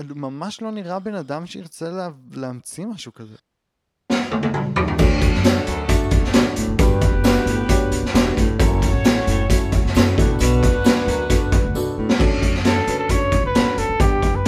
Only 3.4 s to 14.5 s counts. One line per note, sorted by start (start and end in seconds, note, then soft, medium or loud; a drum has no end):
4.10 snare medium
4.31 high tom medium
4.43 high tom medium
4.54 mid tom medium
4.76 floor tom loud
4.88 floor tom medium
4.98 5.31 D2 medium
4.98 5.33 D2 medium
4.98 6.54 A3 medium
4.98 5.30 D4 medium
4.98 6.54 D4 medium
4.98 6.54 F#4 medium
4.98 5.30 F#4 medium
4.98 6.54 A4 medium
4.98 5.30 A4 medium
4.98 5.30 C#5 medium
4.98 kick loud
4.98 crash medium
4.98 tambourine medium
5.21 kick medium
5.21 closed hi-hat medium
5.33 5.60 F#2 medium
5.33 snare soft
5.44 5.75 D4 medium
5.44 5.75 F#4 medium
5.44 5.75 A4 medium
5.44 5.75 C#5 medium
5.44 snare loud
5.44 closed hi-hat medium
5.44 tambourine medium
5.67 5.94 D2 medium
5.67 5.85 F#2 medium
5.67 closed hi-hat medium
5.88 6.19 D4 medium
5.88 6.20 F#4 medium
5.88 6.20 A4 medium
5.88 6.20 E5 medium
5.88 kick medium
5.88 closed hi-hat medium
5.88 tambourine medium
6.11 6.21 B1 medium
6.11 kick medium
6.11 closed hi-hat medium
6.23 6.32 C#2 medium
6.23 snare soft
6.32 6.43 A1 medium
6.32 6.52 B2 medium
6.32 6.64 D4 medium
6.32 6.64 F#4 medium
6.32 6.64 A4 medium
6.32 6.65 C#5 medium
6.32 snare loud
6.32 closed hi-hat medium
6.32 tambourine medium
6.56 6.66 F1 medium
6.56 6.75 A2 medium
6.56 closed hi-hat medium
6.67 6.77 F#1 medium
6.78 7.06 G1 medium
6.78 7.12 G2 medium
6.78 8.34 B3 medium
6.78 7.09 D4 medium
6.78 7.10 F#4 medium
6.78 7.10 G4 medium
6.78 8.34 G4 medium
6.78 7.10 B4 medium
6.78 8.34 B4 medium
6.78 kick loud
6.78 closed hi-hat loud
6.78 tambourine medium
7.01 kick medium
7.01 closed hi-hat medium
7.12 7.39 F#1 medium
7.23 7.54 D4 medium
7.23 7.55 F#4 medium
7.23 7.55 G4 medium
7.23 7.55 B4 medium
7.23 snare medium
7.23 closed hi-hat medium
7.23 tambourine medium
7.46 7.73 G1 medium
7.46 7.65 A2 medium
7.46 closed hi-hat medium
7.68 8.00 D4 medium
7.68 8.00 F#4 medium
7.68 8.00 G4 medium
7.68 8.00 C#5 medium
7.68 kick medium
7.68 closed hi-hat medium
7.68 tambourine medium
7.91 8.00 B1 medium
7.91 closed hi-hat medium
8.03 8.16 C#2 medium
8.03 snare soft
8.13 8.32 E1 medium
8.13 8.32 B2 medium
8.13 8.44 D4 medium
8.13 8.45 F#4 medium
8.13 8.45 G4 medium
8.13 8.45 B4 medium
8.13 snare loud
8.13 closed hi-hat medium
8.13 tambourine medium
8.37 8.55 F1 medium
8.37 8.55 A2 medium
8.37 kick medium
8.37 closed hi-hat medium
8.58 8.86 F#1 medium
8.58 8.92 F#2 medium
8.58 8.90 C#4 medium
8.58 9.92 C#4 medium
8.58 8.90 E4 medium
8.58 9.92 F#4 medium
8.58 8.90 F#4 medium
8.58 8.90 A4 medium
8.58 9.92 A4 medium
8.58 9.92 C#5 medium
8.58 kick loud
8.58 closed hi-hat medium
8.58 tambourine medium
8.82 kick medium
8.82 closed hi-hat medium
8.93 9.20 A1 medium
9.04 9.35 C#4 medium
9.04 9.35 E4 medium
9.04 9.35 F#4 medium
9.04 9.36 A4 medium
9.04 snare loud
9.04 closed hi-hat medium
9.04 tambourine medium
9.27 9.54 F#1 medium
9.27 9.46 A2 medium
9.27 closed hi-hat medium
9.50 9.80 C#4 medium
9.50 9.80 E4 medium
9.50 9.80 F#4 medium
9.50 9.81 A4 medium
9.50 kick medium
9.50 closed hi-hat medium
9.50 tambourine medium
9.72 9.81 E1 medium
9.72 kick medium
9.72 closed hi-hat medium
9.85 9.93 F#1 medium
9.85 snare soft
9.95 10.13 F#2 medium
9.95 10.13 B2 medium
9.95 10.18 C#4 medium
9.95 10.18 E4 medium
9.95 10.16 F#4 medium
9.95 10.17 A4 medium
9.95 snare medium
9.95 closed hi-hat medium
9.95 tambourine medium
10.17 10.35 B1 medium
10.17 10.35 A2 medium
10.17 10.71 B3 medium
10.17 11.95 B3 medium
10.17 10.71 D4 medium
10.17 11.94 D4 medium
10.17 10.72 F#4 medium
10.17 11.94 F#4 medium
10.17 10.72 A4 medium
10.17 11.95 B4 medium
10.17 kick loud
10.17 closed hi-hat medium
10.39 10.66 B1 loud
10.39 10.72 B2 medium
10.39 closed hi-hat loud
10.39 tambourine medium
10.63 kick medium
10.63 closed hi-hat medium
10.74 11.00 C#2 medium
10.84 11.15 B3 medium
10.84 11.15 D4 medium
10.84 11.15 F#4 medium
10.84 11.16 B4 medium
10.84 snare medium
10.84 closed hi-hat medium
10.84 tambourine medium
11.07 11.34 D2 medium
11.07 11.26 F#2 medium
11.07 closed hi-hat medium
11.29 11.60 B3 medium
11.29 11.60 D4 medium
11.29 11.60 F#4 medium
11.29 11.60 A4 medium
11.29 kick medium
11.29 closed hi-hat medium
11.29 tambourine medium
11.52 11.61 E2 medium
11.52 kick medium
11.52 closed hi-hat medium
11.64 11.73 D2 medium
11.74 11.93 C2 medium
11.74 11.93 B2 medium
11.74 12.05 B3 medium
11.74 12.06 D4 medium
11.74 12.06 F#4 medium
11.74 12.06 A4 medium
11.74 tambourine medium
11.97 12.15 C#2 medium
11.97 12.15 A2 medium
12.09 snare medium
12.19 12.53 D2 medium
12.19 12.50 C#4 medium
12.19 12.50 D4 medium
12.19 12.50 F#4 medium
12.19 12.50 A4 loud
12.19 kick loud
12.19 crash medium
12.42 kick medium
12.42 closed hi-hat medium
12.53 12.80 F#2 medium
12.53 snare soft
12.64 12.80 C#4 medium
12.64 12.80 D4 soft
12.64 12.80 F#4 medium
12.64 12.80 A4 medium
12.64 12.97 A4 medium
12.64 snare medium
12.64 closed hi-hat medium
12.87 13.14 D2 medium
12.87 13.03 C#4 medium
12.87 13.03 D4 medium
12.87 13.03 F#4 medium
12.87 13.03 B4 medium
12.87 closed hi-hat medium
12.99 13.12 A4 medium
13.09 13.41 C#4 medium
13.09 13.41 D4 medium
13.09 13.41 F#4 medium
13.09 13.41 A4 medium
13.09 13.44 C#5 medium
13.09 kick medium
13.09 closed hi-hat medium
13.32 13.41 B1 medium
13.32 kick medium
13.32 closed hi-hat soft
13.44 13.53 C#2 medium
13.44 13.80 B4 medium
13.55 13.64 A1 medium
13.55 13.86 C#4 medium
13.55 13.86 D4 medium
13.55 13.86 F#4 medium
13.55 13.86 A4 medium
13.55 snare medium
13.55 closed hi-hat medium
13.77 13.86 F1 medium
13.77 14.03 A4 medium
13.77 closed hi-hat medium
13.89 13.98 F#1 medium
14.00 14.26 G1 medium
14.00 14.31 B3 medium
14.00 14.31 D4 medium
14.00 14.31 G4 medium
14.00 14.37 G4 medium
14.00 14.31 F#5 medium
14.00 kick loud
14.00 closed hi-hat medium
14.22 kick medium
14.22 closed hi-hat medium
14.34 14.48 F#1 medium
14.34 14.46 B4 medium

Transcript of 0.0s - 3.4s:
ממש לא נראה בן אדם שירצה לה, להמציא משהו כזה.